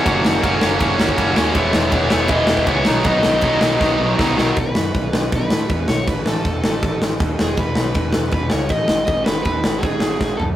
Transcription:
<<
  \new Staff \with { instrumentName = "Overdriven electric guitar" } { \time 4/4 \key b \major \tempo 4 = 159 fis''4 r2. | cis''4. cis''8 dis''4 cis''4 | dis''2. r8 ais'8 | \key b \mixolydian b'2 b'4. cis''8 |
b'8 a'2 r4 gis'8 | b'2 b'8 cis''8 dis''4 | dis''8 b'8 b'4 gis'4. a'8 | }
  \new Staff \with { instrumentName = "Distorted electric guitar" } { \time 4/4 \key b \major <fis ais cis' fis'>4 <fis ais cis' fis'>8 <fis ais cis' fis'>8 <fis ais cis' fis'>4 <fis ais cis' fis'>8 <fis ais cis' fis'>8 | <e gis b e'>4 <e gis b e'>8 <e gis b e'>8 <e gis b e'>4 <e gis b e'>8 <b, dis fis b dis'>8 | <b, dis fis b dis'>4 <b, dis fis b dis'>8 <b, dis fis b dis'>8 <b, dis fis b dis'>4 <b, dis fis b dis'>8 <b, dis fis b dis'>8 | \key b \mixolydian r1 |
r1 | r1 | r1 | }
  \new Staff \with { instrumentName = "Picked electric bass" } { \clef bass \time 4/4 \key b \major fis,,8 fis,,8 fis,,8 fis,,8 fis,,8 fis,,8 fis,,8 dis,8 | e,,8 e,,8 e,,8 e,,8 e,,8 e,,8 cis,8 b,,8 | b,,8 b,,8 b,,8 b,,8 b,,8 b,,8 b,,8 b,,8 | \key b \mixolydian b,,8 fis,8 b,,8 b,,8 b,,8 a,8 e,8 b,,8 |
a,,8 a,,8 e,,8 a,,8 a,,8 a,,8 dis,8 e,,8 | e,,8 b,,8 e,,8 e,,8 e,,8 cis,8 a,,8 gis,,8 | gis,,8 gis,,8 dis,8 gis,,8 gis,,8 gis,,8 gis,,8 fis,8 | }
  \new DrumStaff \with { instrumentName = "Drums" } \drummode { \time 4/4 <bd cymr>8 sn8 <bd cymr>8 sn8 <bd cymr>8 sn16 bd16 <bd cymr>8 sn8 | <bd cymr>8 sn8 <bd cymr>8 sn8 <bd cymr>8 sn16 bd16 <bd cymr>8 sn8 | <bd cymr>8 sn8 <bd cymr>8 sn8 <bd sn>4 <bd sn>8 sn8 | <cymc bd>8 sn8 <cymc bd>8 sn8 <cymc bd>8 sn8 <cymc bd>8 sn8 |
<cymc bd>8 sn8 <cymc bd>8 sn8 <cymc bd>8 sn8 <cymc bd>8 sn8 | <cymc bd>8 sn8 <cymc bd>8 sn8 <cymc bd>8 sn8 <cymc bd>8 sn8 | <cymc bd>8 sn8 <cymc bd>8 sn8 <cymc bd>8 sn8 <bd sn>8 tomfh8 | }
>>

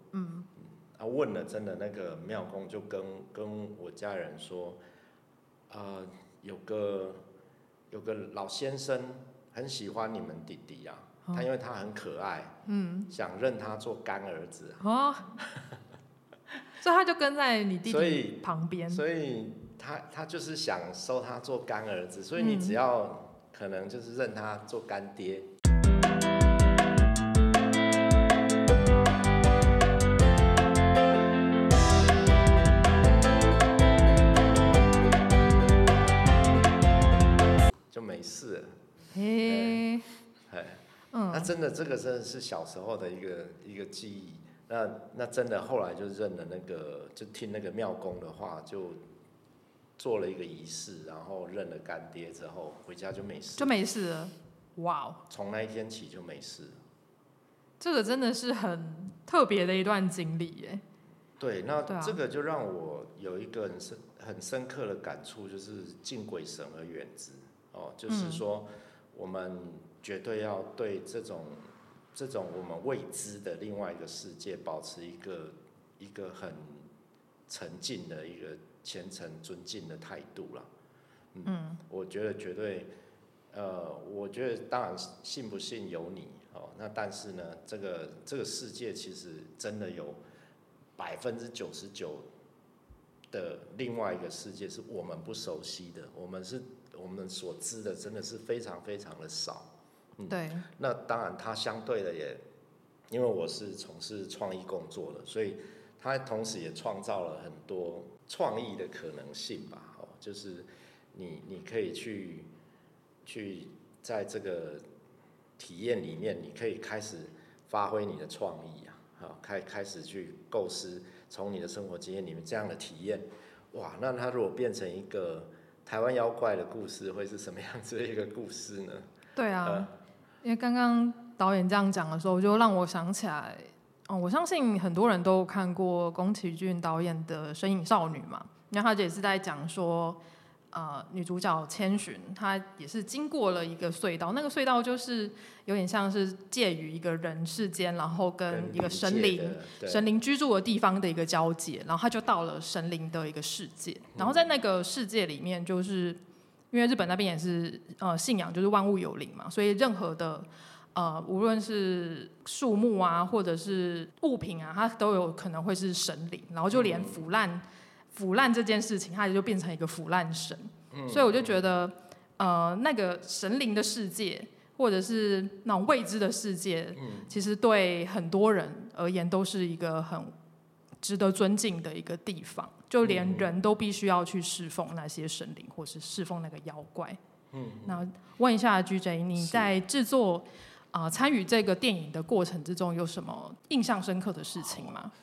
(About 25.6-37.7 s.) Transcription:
<<
  \new Staff \with { instrumentName = "Twelve-string acoustic guitar" } { \time 4/4 \key e \minor \tempo 4 = 158 r1 | r1 | <g b d' b'>4 <g b d' b'>4 <g b d' b'>8 <b d' b'>4. | <f a c' f' a'>2 <f a c' f' a'>8 <c' f' a'>4. |
<e, b, e g e' g'>8. <e g e' g'>8. <e g e' g'>8. <e g e' g'>8. <e g e' g'>8 <e c' e' a'>8 | <a, e c' e' a'>8. <c' e' a'>8. <e c' e' a'>8. <c' e' a'>8. <e c' e' a'>8 <e c' e' a'>8 | <g, d g b d' g'>8. <g b d' g'>8. <g b d' g'>8. <g b d' g'>8. <g b d' g'>8 <g b d' g'>8 | <f, c f a c' f'>8. <f a c' f'>8. <f a c' f'>8. <f a c' f'>8. <f a c' f'>8 <f a c' f'>8 | }
  \new Staff \with { instrumentName = "Clean electric guitar" } { \time 4/4 \key e \minor e,8 g8 b8 e'8 b8 g8 b8 a,8 | a,8 a8 c'8 e'8 c'8 a8 c'8 a8 | g,8 b8 d'8 g'8 d'8 b8 d'8 b8 | f,8 a8 c'8 f'8 c'8 a8 c'8 a8 |
e,8 g8 b8 e'8 e8 b8 g8 a,8 | a,8 a8 c'8 e'8 e8 c'8 a8 e'8 | g,8 b8 d'8 g'8 g8 d'8 b8 g'8 | f,8 a8 c'8 f'8 f8 c'8 a8 f'8 | }
  \new Staff \with { instrumentName = "Fingered electric bass" } { \clef bass \time 4/4 \key e \minor r1 | r1 | g,,8 g,,8. r16 g,,8 g,,8 fis,,8 g,,8 fis,,8 | f,,8 f,,8. r16 f,,8 r2 |
e,,8 e,,8. r16 e,,8 e,,8 fis,,8 e,,8 a,,8~ | a,,8 a,,8. r16 a,,8 a,,8 a,,8 a,,8 fis,,8 | g,,8 g,,8. r16 g,,8 g,,8 fis,,8 g,,8 fis,,8 | f,,8 f,,8. r16 f,,8 f,,8 e,,8 f,,8 f,,8 | }
  \new DrumStaff \with { instrumentName = "Drums" } \drummode { \time 4/4 <hh bd>8 <hh bd>8 <hh sn>8 hh8 <hh bd>8 <hh bd>8 <hh sn>8 <hh bd>8 | hh8 <hh bd>8 <hh sn>8 hh8 hh8 <hh bd>8 <hh sn>8 hh8 | <hh bd>8 <hh bd>8 <hh sn>8 hh8 <hh bd>8 <hh bd>8 <hh sn>8 hh8 | <hh bd>8 <hh bd>8 <hh sn>8 hh8 r4 r4 |
<cymc hh bd>8 hh8 <hh sn>8 <hh bd>8 <hh bd>8 <hh bd>8 <hh sn>8 <hh bd>8 | hh8 hh8 <hh sn>8 <hh bd>8 <hh bd>8 <hh bd>8 <hh sn>8 hh8 | <hh bd>8 hh8 <hh sn>8 <hh bd>8 <hh bd>8 <hh bd>8 <hh sn>8 hh8 | <hh bd>8 hh8 <hh sn>8 <hh bd>8 <hh bd>8 <hh bd sn>8 <hh sn>8 <hho bd>8 | }
>>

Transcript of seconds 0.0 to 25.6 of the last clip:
嗯。他问了，真的那个庙公就跟跟我家人说，呃，有个有个老先生很喜欢你们弟弟啊，哦、他因为他很可爱，嗯，想认他做干儿子。哦，所以他就跟在你弟弟旁边，所以他他就是想收他做干儿子，所以你只要可能就是认他做干爹